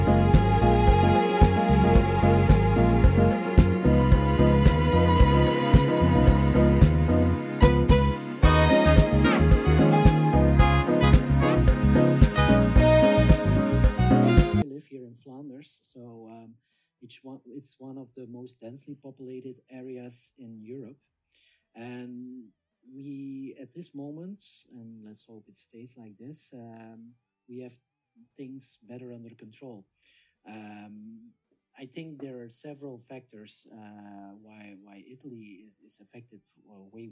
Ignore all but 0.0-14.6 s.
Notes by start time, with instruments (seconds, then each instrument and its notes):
Already playing: string section F#3 C#4 F4 G#4 A#4, violin section G#4 G#5
0.07 fingered electric bass F#1, grand piano G#3 A#3 F4, open hi-hat, cowbell
0.21 grand piano A#3 F4, closed hi-hat
0.34 fingered electric bass G#1, grand piano F#3, kick, snare, cowbell
0.47 closed hi-hat
0.60 fingered electric bass A#1, grand piano G#3 A#3 F4, open hi-hat
0.75 grand piano A#3 F4, closed hi-hat
0.87 fingered electric bass F#1, kick, closed hi-hat, cowbell
1.02 grand piano G#3 A#3 F4, closed hi-hat
1.15 open hi-hat, cowbell
1.29 grand piano F#3, closed hi-hat
1.41 fingered electric bass F#2, kick, snare, cowbell
1.55 grand piano G#3 A#3 F4, closed hi-hat
1.68 fingered electric bass C#2, grand piano F#3, open hi-hat
1.83 fingered electric bass F1, grand piano G#3 A#3 F4, closed hi-hat
1.95 fingered electric bass F#1, grand piano F#3, kick, closed hi-hat, cowbell
2.09 closed hi-hat
2.22 fingered electric bass F#1, grand piano G#3 A#3 F4, open hi-hat, cowbell
2.36 grand piano A#3 F4, closed hi-hat
2.49 fingered electric bass G#1, grand piano F#3, kick, snare, cowbell
2.64 closed hi-hat
2.76 fingered electric bass A#1, grand piano G#3 A#3 F4, open hi-hat
2.91 grand piano A#3 F4, closed hi-hat
3.04 fingered electric bass F#1, kick, closed hi-hat, cowbell
3.17 grand piano G#3 A#3 F4, closed hi-hat
3.31 open hi-hat, cowbell
3.45 grand piano F#3, closed hi-hat
3.57 fingered electric bass F#2, grand piano A#3 F4, kick, snare, cowbell
3.71 grand piano F#3, closed hi-hat
3.84 fingered electric bass C#2, string section C#3 G#3 B3 D#4, grand piano F3 B3 D#4, violin section B4 B5, open hi-hat
3.99 fingered electric bass C2, closed hi-hat
4.12 fingered electric bass C#2, grand piano C#3, kick, closed hi-hat, cowbell
4.25 closed hi-hat
4.39 fingered electric bass C#2, grand piano F3 B3 D#4, open hi-hat, cowbell
4.52 grand piano B3 D#4, closed hi-hat
4.66 grand piano C#3, kick, snare, cowbell
4.80 closed hi-hat
4.92 fingered electric bass F2, grand piano F3 B3 D#4, open hi-hat
5.07 grand piano B3 D#4, closed hi-hat
5.19 fingered electric bass C#2, kick, closed hi-hat, cowbell
5.33 grand piano F3 B3 D#4, closed hi-hat
5.47 open hi-hat, cowbell
5.61 grand piano C#3, closed hi-hat
5.73 fingered electric bass C#3, kick, snare, cowbell
5.87 grand piano F3 B3 D#4, closed hi-hat
6.00 fingered electric bass F2, grand piano C#3, open hi-hat
6.15 fingered electric bass C2, grand piano F3 B3 D#4, closed hi-hat
6.27 fingered electric bass C#2, grand piano C#3, kick, closed hi-hat, cowbell
6.41 closed hi-hat
6.54 fingered electric bass C#2, grand piano F3 B3 D#4, open hi-hat, cowbell
6.68 grand piano B3 D#4, closed hi-hat
6.81 fingered electric bass D#2, grand piano C#3, kick, snare, cowbell
6.96 closed hi-hat
7.08 fingered electric bass F2, grand piano F3 B3 D#4, open hi-hat
7.22 grand piano B3 D#4, closed hi-hat
7.62 fingered electric bass C#2, grand piano F3 B3, violin section B4 B5, kick, snare, crash
7.88 fingered electric bass C#2, violin section B4 B5, kick, snare, crash
8.42 fingered electric bass D#2, string section D#3 A#3 C#4 F4 G#4, grand piano D#3, horn section B3 D#4 F#4, violin section D#4 D#5, kick, crash, cowbell
8.56 closed hi-hat
8.70 grand piano F3 G#3 C#4, open hi-hat, cowbell
8.84 fingered electric bass D#2, grand piano G#3 C#4, horn section C#4 D#4 G#4, closed hi-hat
8.96 grand piano G#3 C#4, kick, snare, cowbell
9.11 fingered electric bass C#2, grand piano D#3, closed hi-hat
9.24 grand piano F3 G#3 C#4, horn section C#4 D#4 A#4, open hi-hat
9.38 fingered electric bass D#2, closed hi-hat
9.51 kick, closed hi-hat, cowbell
9.65 fingered electric bass D#2, violin section F#4 F#5, closed hi-hat
9.78 fingered electric bass D#3, grand piano F3 G#3 C#4, open hi-hat, cowbell
9.92 violin section G#4 G#5, closed hi-hat
10.05 fingered electric bass D#3, kick, snare, cowbell
10.19 closed hi-hat
10.31 fingered electric bass C#2, string section C#3 G#3 B3 D#4, grand piano F3 B3 D#4, open hi-hat
10.47 closed hi-hat
10.59 grand piano C#3, horn section C#4 F4 G#4, kick, closed hi-hat, cowbell
10.72 closed hi-hat
10.86 grand piano F3 B3 D#4, open hi-hat, cowbell
11.00 fingered electric bass C#2, grand piano B3 D#4, horn section F4 G#4 B4, closed hi-hat
11.13 grand piano B3 D#4, kick, snare, cowbell
11.27 fingered electric bass C#2, grand piano C#3, closed hi-hat
11.40 grand piano F3 B3 D#4, horn section F4 G#4 C#5, open hi-hat
11.54 fingered electric bass B1, closed hi-hat
11.68 kick, closed hi-hat, cowbell
11.82 fingered electric bass C#2, closed hi-hat
11.94 fingered electric bass C#3, grand piano F3 B3 D#4, open hi-hat, cowbell
12.10 closed hi-hat
12.21 kick, snare, cowbell
12.35 fingered electric bass C#2, horn section G#4 B4 D#5, closed hi-hat
12.47 fingered electric bass B1, grand piano G#3 C#4 D#4, open hi-hat
12.64 fingered electric bass A#1, closed hi-hat
12.76 fingered electric bass B1, grand piano B2 F#3, violin section D#4 D#5, kick, closed hi-hat, cowbell
12.89 closed hi-hat
13.02 grand piano G#3 C#4 D#4, open hi-hat, cowbell
13.17 fingered electric bass B1, grand piano C#4 D#4, closed hi-hat
13.29 grand piano C#4 D#4, kick, snare, cowbell
13.44 fingered electric bass G#1, grand piano B2 F#3, closed hi-hat
13.56 grand piano G#3 C#4 D#4, open hi-hat
13.70 fingered electric bass B1, closed hi-hat
13.84 kick, closed hi-hat, cowbell
13.97 fingered electric bass B1, violin section F#4 F#5, closed hi-hat
14.10 fingered electric bass B2, grand piano G#3 C#4 D#4, open hi-hat, cowbell
14.24 violin section F4 F5, closed hi-hat
14.37 kick, snare, cowbell
14.51 fingered electric bass G#2, closed hi-hat